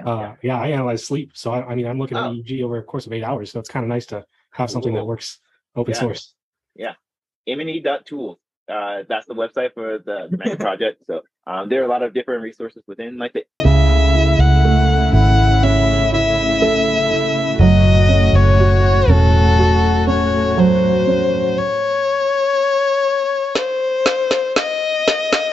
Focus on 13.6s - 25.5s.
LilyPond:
<<
  \new Staff \with { instrumentName = "Violin" } { \time 4/4 \key fis \dorian \tempo 4 = 60 e''8. fis''8. fis''8 e''8 e''4. | dis''8. cis''8. a'4 cis''8 bis'4 | cis''2 bis'4 dis''4 | }
  \new Staff \with { instrumentName = "Grand piano" } { \time 4/4 \key fis \dorian cis8 e'8 a8 e'8 cis'8 e'8 a'8 e'8 | fis8 cis'8 fis'8 cis'8 fis'8 cis'8 fis8 cis'8 | r1 | }
  \new Staff \with { instrumentName = "String section" } { \time 4/4 \key fis \dorian << { <cis e'>1 | <a, fis'>1 | r1 | } \\ { a2 a2~ | a2 a2 | r1 | } >> }
  \new Staff \with { instrumentName = "Fingered electric bass" } { \clef bass \time 4/4 \key fis \dorian cis,8. cis,8. gis,,2~ gis,,8 | fis,,8. fis,,8. e,,2~ e,,8 | r1 | }
  \new DrumStaff \with { instrumentName = "Drums" } \drummode { \time 4/4 r4 r4 r4 r4 | r4 r4 r4 r4 | r4 r4 sn8 sn16 sn16 sn8 sn16 sn16 | }
>>